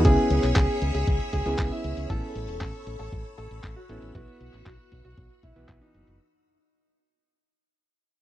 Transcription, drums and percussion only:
0.05 kick loud
0.05 closed hi-hat medium
0.30 closed hi-hat medium
0.43 clap soft
0.43 closed hi-hat soft
0.56 kick loud
0.56 clap loud
0.56 closed hi-hat medium
0.82 closed hi-hat medium
0.95 closed hi-hat soft
1.07 kick loud
1.07 closed hi-hat medium
1.20 closed hi-hat soft
1.33 kick medium
1.33 closed hi-hat medium
1.46 closed hi-hat soft
1.59 kick loud
1.59 clap loud
1.59 closed hi-hat medium
1.84 closed hi-hat medium
1.97 closed hi-hat soft
2.10 kick loud
2.10 closed hi-hat medium
2.36 closed hi-hat medium
2.48 closed hi-hat soft
2.61 kick loud
2.61 clap loud
2.61 closed hi-hat medium
2.87 closed hi-hat medium
3.00 closed hi-hat soft
3.12 kick loud
3.12 closed hi-hat medium
3.25 closed hi-hat soft
3.38 closed hi-hat medium
3.51 closed hi-hat soft
3.64 kick loud
3.64 clap loud
3.64 closed hi-hat medium
3.89 closed hi-hat medium
4.02 closed hi-hat soft
4.15 kick loud
4.15 closed hi-hat medium
4.28 closed hi-hat soft
4.41 closed hi-hat medium
4.53 clap soft
4.53 closed hi-hat soft
4.66 kick loud
4.66 clap loud
4.66 closed hi-hat medium
4.79 closed hi-hat soft
4.92 kick medium
4.92 closed hi-hat medium
5.05 closed hi-hat soft
5.18 kick loud
5.18 closed hi-hat medium
5.30 closed hi-hat soft
5.43 kick medium
5.43 closed hi-hat medium
5.56 closed hi-hat soft
5.69 kick loud
5.69 clap loud
5.69 closed hi-hat medium
5.82 closed hi-hat soft
5.94 closed hi-hat medium
6.07 closed hi-hat soft

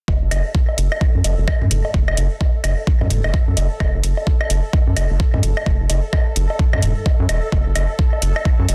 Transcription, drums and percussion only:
0.08 kick loud
0.08 low woodblock soft
0.31 closed hi-hat medium
0.31 claves medium
0.31 low woodblock medium
0.55 kick loud
0.69 low woodblock soft
0.78 closed hi-hat medium
0.92 claves medium
0.92 low woodblock medium
1.01 kick loud
1.24 closed hi-hat medium
1.24 low woodblock soft
1.48 kick loud
1.48 claves medium
1.48 low woodblock medium
1.61 mid tom medium
1.71 closed hi-hat medium
1.85 low woodblock soft
1.94 kick loud
2.08 claves medium
2.08 low woodblock medium
2.17 closed hi-hat medium
2.41 kick loud
2.41 low woodblock soft
2.64 closed hi-hat medium
2.64 claves medium
2.64 low woodblock medium
2.87 kick loud
3.01 mid tom medium
3.01 low woodblock soft
3.10 closed hi-hat medium
3.10 mid tom medium
3.24 claves medium
3.24 low woodblock medium
3.34 kick loud
3.57 closed hi-hat medium
3.57 low woodblock soft
3.80 kick loud
3.80 claves medium
3.80 low woodblock medium
4.04 closed hi-hat medium
4.17 low woodblock soft
4.27 kick loud
4.41 claves medium
4.41 low woodblock medium
4.50 closed hi-hat medium
4.73 kick loud
4.73 low woodblock soft
4.96 closed hi-hat medium
4.96 claves medium
4.96 low woodblock medium
5.20 kick loud
5.34 mid tom medium
5.34 low woodblock soft
5.43 closed hi-hat medium
5.57 claves medium
5.57 low woodblock medium
5.66 kick loud
5.90 closed hi-hat medium
5.90 low woodblock soft
6.13 kick loud
6.13 claves medium
6.13 low woodblock medium
6.36 closed hi-hat medium
6.50 low woodblock soft
6.59 kick loud
6.73 mid tom medium
6.73 claves medium
6.73 low woodblock medium
6.82 closed hi-hat medium
6.82 mid tom medium
7.06 kick loud
7.06 low woodblock soft
7.29 closed hi-hat medium
7.29 claves medium
7.29 low woodblock medium
7.52 kick loud
7.52 low woodblock soft
7.76 closed hi-hat medium
7.76 claves medium
7.76 low woodblock medium
7.99 kick loud
8.13 low woodblock soft
8.22 closed hi-hat medium
8.36 claves medium
8.36 low woodblock medium
8.45 kick loud
8.69 closed hi-hat medium
8.69 low woodblock soft

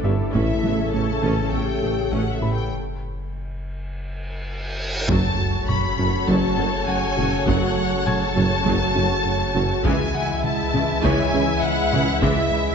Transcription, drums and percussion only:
0.35 taiko medium
1.23 taiko medium
5.09 taiko loud
5.69 taiko mid medium
5.99 taiko mid soft
6.28 taiko medium
7.18 taiko mid soft
7.47 taiko medium
8.07 taiko mid medium
8.37 taiko mid soft
8.67 taiko medium
9.55 taiko mid soft
9.85 taiko loud
10.44 taiko mid medium
10.74 taiko mid soft
11.04 taiko medium
11.93 taiko mid medium
12.23 taiko loud

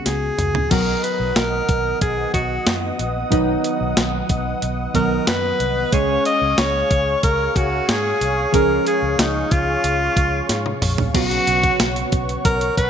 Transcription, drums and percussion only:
0.06 snare medium
0.06 closed hi-hat medium
0.38 closed hi-hat medium
0.38 mid tom medium
0.55 floor tom medium
0.71 kick loud
0.71 closed hi-hat medium
0.71 crash medium
1.04 closed hi-hat medium
1.36 snare loud
1.36 closed hi-hat medium
1.69 kick medium
1.69 closed hi-hat medium
2.01 kick loud
2.01 closed hi-hat medium
2.34 kick medium
2.34 closed hi-hat medium
2.67 snare loud
2.67 closed hi-hat medium
2.99 closed hi-hat medium
3.32 kick loud
3.32 closed hi-hat medium
3.64 closed hi-hat medium
3.97 snare loud
3.97 closed hi-hat medium
4.29 kick medium
4.29 closed hi-hat medium
4.62 closed hi-hat medium
4.95 kick medium
4.95 closed hi-hat medium
5.27 snare loud
5.27 closed hi-hat loud
5.60 closed hi-hat medium
5.92 kick loud
5.92 closed hi-hat medium
6.25 closed hi-hat medium
6.58 snare loud
6.58 closed hi-hat loud
6.91 kick medium
6.91 closed hi-hat medium
7.23 kick loud
7.23 closed hi-hat medium
7.56 kick medium
7.56 closed hi-hat medium
7.89 snare loud
7.89 closed hi-hat medium
8.21 closed hi-hat medium
8.54 kick loud
8.54 closed hi-hat medium
8.87 closed hi-hat medium
9.19 snare loud
9.19 closed hi-hat loud
9.51 kick medium
9.51 closed hi-hat medium
9.84 closed hi-hat medium
10.17 kick medium
10.17 closed hi-hat medium
10.49 snare medium
10.49 closed hi-hat loud
10.66 high tom medium
10.82 mid tom medium
10.82 open hi-hat medium
10.98 floor tom medium
11.15 kick loud
11.15 closed hi-hat medium
11.15 crash loud
11.31 closed hi-hat medium
11.47 closed hi-hat medium
11.63 kick medium
11.63 closed hi-hat medium
11.80 snare loud
11.80 closed hi-hat loud
11.80 tambourine medium
11.96 closed hi-hat medium
12.12 kick medium
12.12 closed hi-hat medium
12.29 closed hi-hat soft
12.45 kick loud
12.45 closed hi-hat medium
12.61 closed hi-hat medium
12.77 kick medium
12.77 closed hi-hat medium

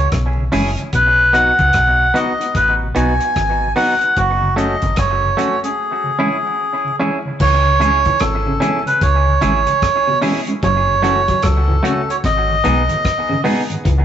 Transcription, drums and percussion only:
0.12 kick loud
0.12 cross-stick loud
0.12 closed hi-hat medium
0.52 open hi-hat medium
0.77 closed hi-hat soft
0.93 kick medium
0.93 closed hi-hat medium
1.34 cross-stick medium
1.34 closed hi-hat medium
1.59 kick medium
1.59 closed hi-hat soft
1.73 kick loud
1.73 cross-stick loud
1.73 closed hi-hat medium
2.16 closed hi-hat medium
2.41 closed hi-hat soft
2.55 kick loud
2.55 closed hi-hat medium
2.96 closed hi-hat medium
3.20 closed hi-hat soft
3.36 kick medium
3.36 cross-stick medium
3.36 closed hi-hat medium
3.76 open hi-hat medium
4.01 closed hi-hat soft
4.17 kick medium
4.17 closed hi-hat medium
4.58 closed hi-hat medium
4.82 kick medium
4.82 closed hi-hat medium
4.96 kick loud
4.96 cross-stick loud
4.96 closed hi-hat medium
5.39 closed hi-hat medium
5.64 closed hi-hat soft
7.40 kick medium
7.40 crash loud
7.82 closed hi-hat medium
8.05 kick medium
8.05 closed hi-hat medium
8.20 kick loud
8.20 cross-stick loud
8.20 closed hi-hat loud
8.62 closed hi-hat medium
8.87 closed hi-hat soft
9.01 kick loud
9.01 closed hi-hat loud
9.42 closed hi-hat medium
9.67 closed hi-hat soft
9.82 kick loud
9.82 cross-stick loud
9.82 closed hi-hat medium
10.22 open hi-hat medium
10.47 closed hi-hat medium
10.63 kick medium
10.63 closed hi-hat medium
11.04 closed hi-hat medium
11.28 kick medium
11.28 closed hi-hat medium
11.43 kick loud
11.43 cross-stick loud
11.43 closed hi-hat loud
11.85 closed hi-hat medium
12.10 closed hi-hat soft
12.24 kick loud
12.24 closed hi-hat medium
12.65 closed hi-hat medium
12.89 closed hi-hat medium
13.05 kick loud
13.05 cross-stick loud
13.05 closed hi-hat medium
13.45 open hi-hat medium
13.70 closed hi-hat medium
13.85 kick loud
13.85 closed hi-hat medium

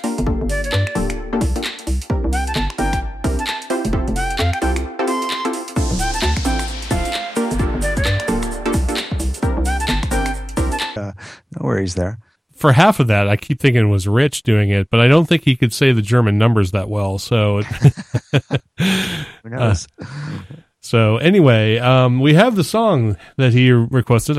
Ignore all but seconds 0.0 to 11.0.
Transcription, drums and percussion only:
0.04 open hi-hat medium
0.18 closed hi-hat medium
0.27 kick loud
0.49 open hi-hat loud
0.64 closed hi-hat medium
0.72 clap loud
0.87 finger snap medium
0.95 open hi-hat medium
1.10 finger snap medium
1.10 closed hi-hat medium
1.41 kick loud
1.41 open hi-hat loud
1.56 closed hi-hat medium
1.64 clap loud
1.79 closed hi-hat medium
1.87 open hi-hat medium
2.02 closed hi-hat medium
2.10 kick loud
2.33 open hi-hat loud
2.47 closed hi-hat medium
2.56 clap loud
2.70 finger snap medium
2.78 open hi-hat loud
2.93 finger snap medium
2.93 kick medium
2.93 closed hi-hat medium
3.24 kick loud
3.24 open hi-hat loud
3.39 closed hi-hat medium
3.47 clap loud
3.62 closed hi-hat medium
3.70 open hi-hat medium
3.85 closed hi-hat medium
3.93 kick loud
4.08 closed hi-hat soft
4.16 open hi-hat loud
4.30 closed hi-hat medium
4.39 clap loud
4.53 finger snap medium
4.53 closed hi-hat soft
4.62 open hi-hat medium
4.76 finger snap medium
4.76 closed hi-hat medium
5.07 open hi-hat loud
5.22 closed hi-hat medium
5.30 clap loud
5.45 closed hi-hat medium
5.53 open hi-hat loud
5.68 closed hi-hat medium
5.76 kick loud
5.76 shaker soft
5.99 open hi-hat loud
5.99 shaker medium
6.14 closed hi-hat medium
6.14 shaker soft
6.22 clap loud
6.22 shaker soft
6.37 finger snap medium
6.37 kick medium
6.37 closed hi-hat medium
6.45 open hi-hat loud
6.45 shaker medium
6.59 finger snap medium
6.59 closed hi-hat medium
6.59 shaker medium
6.67 shaker soft
6.82 closed hi-hat medium
6.91 kick loud
6.91 open hi-hat loud
6.91 shaker loud
7.05 closed hi-hat medium
7.05 shaker soft
7.13 clap loud
7.13 shaker soft
7.36 open hi-hat medium
7.36 shaker medium
7.51 closed hi-hat medium
7.51 shaker soft
7.59 kick loud
7.59 shaker soft
7.82 open hi-hat loud
7.82 shaker loud
7.97 kick loud
7.97 closed hi-hat medium
7.97 shaker medium
8.05 clap loud
8.05 shaker soft
8.20 finger snap medium
8.20 closed hi-hat soft
8.28 open hi-hat loud
8.28 shaker medium
8.42 finger snap medium
8.42 closed hi-hat medium
8.42 shaker medium
8.51 shaker soft
8.66 closed hi-hat soft
8.74 finger snap soft
8.74 kick loud
8.74 open hi-hat loud
8.74 shaker loud
8.88 closed hi-hat medium
8.88 shaker medium
8.97 clap loud
8.97 shaker soft
9.11 kick medium
9.20 open hi-hat medium
9.20 shaker medium
9.34 closed hi-hat medium
9.34 shaker medium
9.43 kick loud
9.43 shaker soft
9.65 open hi-hat loud
9.65 shaker medium
9.80 closed hi-hat medium
9.80 shaker medium
9.88 clap loud
9.88 shaker soft
10.03 finger snap medium
10.03 kick medium
10.03 closed hi-hat soft
10.11 open hi-hat medium
10.11 shaker loud
10.26 finger snap medium
10.26 closed hi-hat medium
10.26 shaker medium
10.34 shaker soft
10.49 closed hi-hat soft
10.57 kick loud
10.57 open hi-hat loud
10.57 shaker medium
10.72 closed hi-hat medium
10.72 shaker medium
10.79 clap loud
10.79 shaker soft

